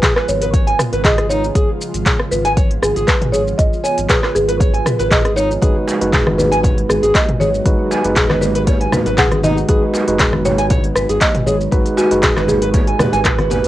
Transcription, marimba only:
0.00 0.29 B4 loud
0.29 1.07 C#5 loud
1.04 1.28 D#5 medium
1.29 2.34 C#5 loud
2.31 2.84 B4 loud
2.82 3.06 G#4 medium
3.07 3.34 B4 loud
3.32 3.44 C#5 loud
3.58 3.84 D#5 loud
3.84 4.10 C#5 medium
4.09 4.33 B4 loud
4.35 4.87 G#4 loud
4.86 4.97 B4 loud
5.11 5.35 D#5 loud
5.36 6.41 C#5 loud
6.38 6.86 B4 loud
6.89 7.15 G#4 medium
7.15 7.26 D#5 loud
7.40 8.45 C#5 loud
8.42 8.92 B4 loud
8.93 9.16 B4 loud
9.18 9.30 F#5 loud
9.44 10.48 D#5 loud
10.45 10.98 C#5 loud
10.96 11.22 B4 loud
11.21 11.47 D#5 loud
11.46 11.73 C#5 loud
11.71 11.98 B4 loud
11.98 12.50 F#4 loud
12.48 13.46 G#4 medium

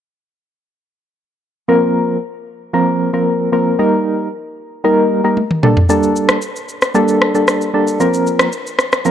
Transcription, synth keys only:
1.68 2.17 F3 medium
1.68 2.17 A#3 medium
1.68 2.17 C4 medium
1.68 2.17 A#4 loud
2.73 3.10 F3 medium
2.73 3.10 A#3 medium
2.73 3.11 C4 medium
2.73 3.11 A#4 medium
3.13 3.50 F3 medium
3.13 3.50 A#3 medium
3.13 3.50 C4 medium
3.13 3.50 A#4 medium
3.52 3.77 F3 medium
3.52 3.77 A#3 medium
3.52 3.77 C4 medium
3.52 3.77 A#4 medium
3.79 4.28 G3 medium
3.79 4.28 A#3 medium
3.79 4.28 D#4 medium
3.79 4.28 A#4 loud
4.84 5.21 G3 medium
4.84 5.21 A#3 medium
4.84 5.21 D#4 medium
4.84 5.21 A#4 loud
5.24 5.38 G3 medium
5.24 5.38 A#3 medium
5.24 5.39 D#4 medium
5.24 5.39 A#4 medium
5.63 5.78 G3 medium
5.63 5.78 A#3 medium
5.63 5.78 D4 medium
5.63 5.78 A4 medium
5.89 6.38 G3 medium
5.89 6.38 A#3 medium
5.89 6.38 D4 medium
5.89 6.38 A4 loud
6.94 7.31 G3 medium
6.94 7.31 A#3 medium
6.94 7.32 D4 medium
6.94 7.32 A4 loud
7.34 7.71 G3 medium
7.34 7.71 A#3 medium
7.34 7.71 D4 medium
7.34 7.71 A4 medium
7.74 7.98 G3 medium
7.74 7.98 A#3 medium
7.74 7.98 D4 medium
7.74 7.98 A4 medium
8.00 8.49 F3 medium
8.00 8.49 A#3 medium
8.00 8.49 C4 medium
8.00 8.49 A#4 loud
9.05 9.10 F3 medium
9.05 9.10 A#3 medium
9.05 9.10 C4 medium
9.05 9.10 A#4 loud

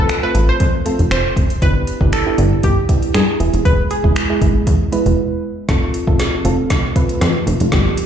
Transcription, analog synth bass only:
0.35 0.51 A1 medium
0.60 0.76 F2 loud
0.99 1.07 F1 medium
1.11 1.27 F1 loud
1.37 1.52 F1 medium
1.62 1.78 G1 loud
2.01 2.17 G1 loud
2.38 2.54 G1 medium
2.64 2.80 G1 loud
3.14 3.23 G2 loud
3.40 3.48 E1 loud
3.54 3.61 F1 loud
3.65 3.81 E1 loud
4.04 4.12 E1 loud
4.41 4.57 G#1 medium
4.67 4.83 E2 loud
5.06 5.13 E1 medium
5.69 5.85 F1 loud
6.07 6.23 F1 loud
6.45 6.61 F1 medium
6.70 6.86 F1 loud
7.21 7.30 F2 loud
7.47 7.55 F1 loud
7.60 7.68 F1 medium
7.72 7.88 G1 loud

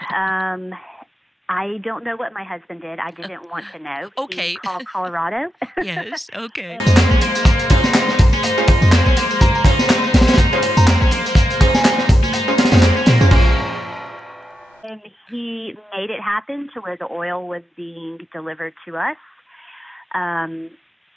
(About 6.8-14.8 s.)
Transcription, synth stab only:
6.80 7.68 C#4 loud
6.80 7.68 F4 medium
6.80 7.68 G#4 medium
6.80 7.68 C5 loud
7.70 7.86 C#4 medium
7.70 7.86 F4 medium
7.70 7.86 G#4 medium
7.70 7.86 C5 medium
8.57 9.63 C#4 loud
8.57 9.63 F4 medium
8.57 9.63 G#4 medium
8.57 9.63 C5 loud
9.65 9.81 C#4 medium
9.65 9.81 F4 medium
9.65 9.81 G#4 medium
9.65 9.81 C5 medium
10.53 11.58 C#4 loud
10.53 11.58 F4 medium
10.53 11.58 G#4 medium
10.53 11.58 C5 loud
11.61 11.76 C#4 medium
11.61 11.76 F4 medium
11.61 11.76 G#4 medium
11.61 11.76 C5 loud
12.48 12.56 C#4 medium
12.48 12.56 F4 medium
12.48 12.56 G#4 medium
12.48 12.56 C5 loud
12.58 12.70 C#4 medium
12.58 12.70 F4 medium
12.58 12.70 G#4 medium
12.58 12.70 C5 medium
12.72 12.85 C#4 medium
12.72 12.85 F4 medium
12.72 12.85 G#4 medium
12.72 12.85 C5 medium
13.21 13.30 C#4 medium
13.21 13.30 F4 medium
13.21 13.30 G#4 medium
13.21 13.30 C5 loud
13.31 13.50 C#4 medium
13.31 13.50 F4 medium
13.31 13.50 G#4 medium
13.31 13.50 C5 loud

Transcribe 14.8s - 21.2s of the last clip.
and he made it happen to where the oil was being delivered to us. Um,